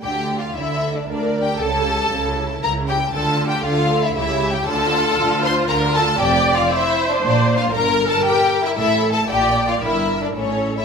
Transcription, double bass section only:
\new Staff \with { instrumentName = "Double bass section" } { \clef bass \time 3/4 \key d \minor \tempo 4 = 116 d,4 d,4 d,4 | cis,4 cis,4 cis,4 | d,4 d,4 cis,4 | d,4 d,4 d,4 |
f,,4 r4 bes,,4 | g,,4 r4 a,,4 | bes,,4 g,,4 a,,4 | }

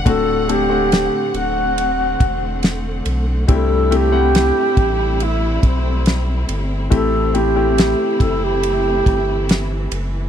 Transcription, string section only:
\new Staff \with { instrumentName = "String section" } { \time 4/4 \key c \lydian \tempo 4 = 70 << { <a c' fis''>1 | <g e'>1 | <e a e'>1 | } \\ { d1 | c'1~ | c'1 | } >> }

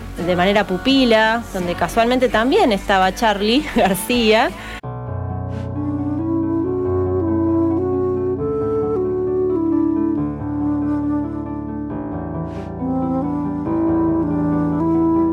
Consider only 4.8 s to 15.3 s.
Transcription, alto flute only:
\new Staff \with { instrumentName = "Alto flute" } { \time 4/4 \key b \minor \tempo 4 = 69 r4 d'8 e'8 \tuplet 3/2 { fis'4 e'8~ e'8 fis'4 } | \tuplet 3/2 { a'4 fis'8~ fis'8 e'4 } d'2 | r4 c'8 d'8 \tuplet 3/2 { e'4 d'8~ d'8 e'4 } | }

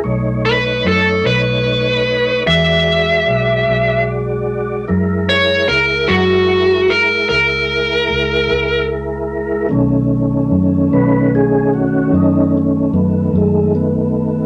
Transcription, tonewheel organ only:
<<
  \new Staff \with { instrumentName = "Tonewheel organ" } { \time 12/8 \key b \mixolydian \tempo 4. = 50 <a dis' cis''>2. <gis fis' d''>2. | <gis e' ais'>1. | r4. b'8 gis'8 fis'8 dis'8 cis'8 b8 gis8 b4 | }
  \new Staff \with { instrumentName = "Tonewheel organ" } { \time 12/8 \key b \mixolydian r1. | r1. | <dis a cis'>1. | }
>>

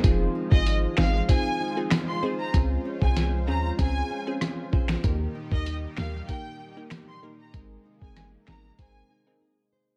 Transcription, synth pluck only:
\new Staff \with { instrumentName = "Synth pluck" } { \time 4/4 \key f \minor \tempo 4 = 96 <c' ees' f' aes'>8. <c' ees' f' aes'>16 r8 <c' ees' f' aes'>16 r16 <c' ees' f' aes'>8. <c' ees' f' aes'>16 r8 <c' ees' f' aes'>16 r16 | <c' des' f' aes'>8. <c' des' f' aes'>16 r8 <c' des' f' aes'>16 r16 <c' des' f' aes'>8. <c' des' f' aes'>8. <c' des' f' aes'>8 | <bes ees' g' bes'>8. <bes ees' g' bes'>16 r8 <bes ees' g' bes'>16 r16 <bes ees' g' bes'>8. <bes ees' g' bes'>8. <bes ees' g' bes'>8 | <c' ees' aes' bes'>8. <c' ees' aes' bes'>16 r8 <c' ees' aes' bes'>16 r16 <c' ees' aes' bes'>8. <c' ees' aes' bes'>16 r4 | }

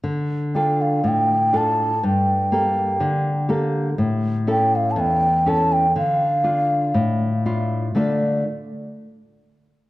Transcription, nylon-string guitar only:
\new Staff \with { instrumentName = "Nylon-string guitar" } { \time 2/4 \key d \minor \tempo 4 = 61 d8 <d' f' a'>8 a,8 <d' f' a'>8 | g,8 <bes g' a'>8 d8 <bes g' a'>8 | a,8 <cis' e' a'>8 e,8 <cis' e' a'>8 | d8 <d' f'>8 a,8 <d' e' f'>8 |
<d a d' f' a'>8 r4. | }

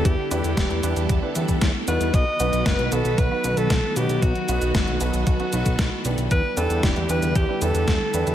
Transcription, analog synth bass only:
\new Staff \with { instrumentName = "Analog synth bass" } { \clef bass \time 4/4 \key e \minor \tempo 4 = 115 e,16 r16 e,16 e,16 e,,16 e,16 e,16 e,16 e,16 r16 e,16 e,16 e,16 r16 e,16 e,16 | b,,16 r16 b,,16 b,,16 fis,,16 b,,16 b,,16 b,,16 b,,16 r16 b,,16 b,,16 b,,16 r16 b,,16 b,,16 | b,,16 r16 b,,16 b,,16 fis,,16 b,,16 b,,16 b,,16 b,,16 r16 b,,16 b,,16 b,,16 r16 b,,16 b,,16 | e,16 r16 e,16 e,16 e,,16 e,16 e,16 e,16 e,16 r16 e,16 e,16 e,16 r16 e,16 e,16 | }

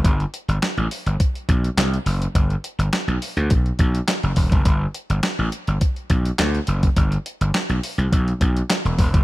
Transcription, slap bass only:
\new Staff \with { instrumentName = "Slap bass" } { \clef bass \time 4/4 \key g \major \tempo 4 = 104 g,,8 r16 g,,16 r16 a,,16 r16 g,,16 r8 b,,8 c,8 fis,,8 | g,,8 r16 g,,16 r16 b,,16 r16 d,16 b,,8 b,,8 r16 fis,,16 e,,16 fis,,16 | g,,8 r16 g,,16 r16 a,,16 r16 g,,16 r8 b,,8 d,8 fis,,8 | g,,8 r16 g,,16 r16 b,,16 r16 c,16 b,,8 b,,8 r16 e,,16 e,,16 fis,,16 | }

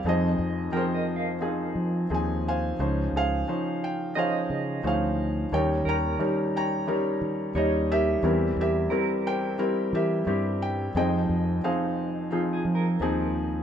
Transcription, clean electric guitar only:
\new Staff \with { instrumentName = "Clean electric guitar" } { \time 4/4 \key f \minor \tempo 4 = 88 <c'' g''>4 bes'16 ees''16 f''2~ f''8~ | f''8 r4. ees''2~ | ees''8 bes'2~ bes'8 des''4~ | des''8 r8 bes'2. |
r2 f'16 aes'16 bes'4. | }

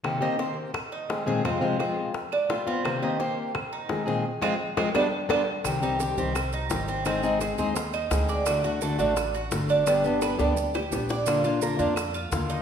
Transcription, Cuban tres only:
\new Staff \with { instrumentName = "Cuban tres" } { \time 4/4 \key c \minor \tempo 4 = 171 r8 ees'8 c''8 r4 ees'4 aes'8 | c'4 aes'8 r4 d'8 f'8 c'8~ | c'8 ees'8 c''8 r4 ees'4 aes'8 | r8 <aes c' f'>8 r8 <aes c' f'>8 <d' f' g'>8 r8 <d' f' g'>8 r8 |
r8 ees'8 g'8 c'4 ees'4 c'8 | c'4 aes'8 c''4 ees'4 d''8~ | d''8 fis'8 a'8 d'4 fis'4 d'8 | d'4 b'8 d''4 g'4 d''8~ |
d''8 f'8 bes'8 d'4 f'4 ees'8 | }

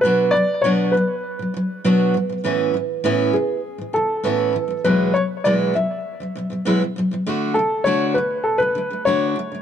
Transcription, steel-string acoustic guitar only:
\new Staff \with { instrumentName = "Steel-string acoustic guitar" } { \clef bass \time 4/4 \key a \major \tempo 4 = 100 <b, fis b d' fis'>8 <b, fis>8 <b, fis b d' fis'>8 <b, fis>8 r16 <b, fis>16 <b, fis>8 <b, fis b d' fis'>8 b,16 <b, fis>16 | <a, e b cis' e'>8 <a, e>8 <a, e b cis' e'>8 <a, e>8 r16 <a, e>16 <a, e>8 <a, e b cis' e'>8 <a, e>16 <a, e>16 | <e, b, fis gis b e'>8 <e, b, fis>8 <e, b, fis gis b e'>8 <e, b, fis>8 r16 <e, b, fis>16 <e, b, fis>16 <e, b, fis>16 <e, b, fis gis b e'>16 <e, b,>16 <e, b, fis>16 <e, b, fis>16 | <d a d' fis'>8 <d a>8 <d a d' fis'>8 <d a>8 r16 <d a>16 <d a>16 <d a>16 <d a d' fis'>8 <d a>16 <d a>16 | }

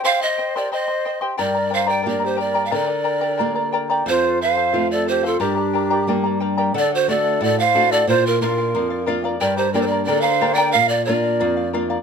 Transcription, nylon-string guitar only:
\new Staff \with { instrumentName = "Nylon-string guitar" } { \time 2/4 \key g \minor \tempo 4 = 90 r2 | g,4 <bes d' g'>4 | d4 <bes d' g'>4 | f,4 <a c' f'>4 |
g,4 <g bes d'>4 | d8 <a d' fis'>8 a,8 <a d' fis'>8 | bes,8 <bes d' f'>8 f,8 <bes d' f'>8 | g,8 <bes d' g'>8 d8 <bes d' g'>8 |
bes,8 <bes d' f'>8 f,8 <bes d' f'>8 | }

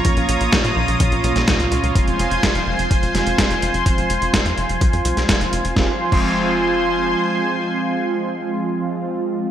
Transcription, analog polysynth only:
\new Staff \with { instrumentName = "Analog polysynth" } { \time 4/4 \key f \minor \tempo 4 = 126 <bes, f bes des' f'>2~ <bes, f bes des' f'>8 <bes, f bes des' f'>4. | <f aes c'>2~ <f aes c'>8 <f aes c' f'>4. | <f aes c' f'>2~ <f aes c' f'>8 <f aes c' f'>4. | <f aes c' f'>16 r8 <f aes c' f'>2.~ <f aes c' f'>16~ |
<f aes c' f'>1 | }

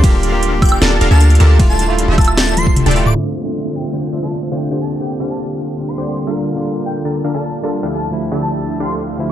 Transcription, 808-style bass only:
\new Staff \with { instrumentName = "808-style bass" } { \clef bass \time 4/4 \key d \minor \tempo 4 = 154 d,,2 d,,8 d,,16 d,8. d,8 | d,,4~ d,,16 d,,2 d,,8. | r1 | r1 |
r1 | r1 | }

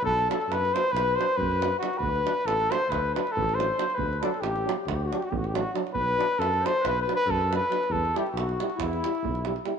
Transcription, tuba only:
\new Staff \with { instrumentName = "Tuba" } { \clef bass \time 9/8 \key b \phrygian \tempo 4. = 92 b,,4 fis,4 b,,4 fis,4. | d,4 a,,4 d,4 a,,4. | d,4 a,,4 d,4 a,,4. | b,,4 fis,4 b,,4 fis,4. |
e,4 b,,4 e,4 b,,4. | }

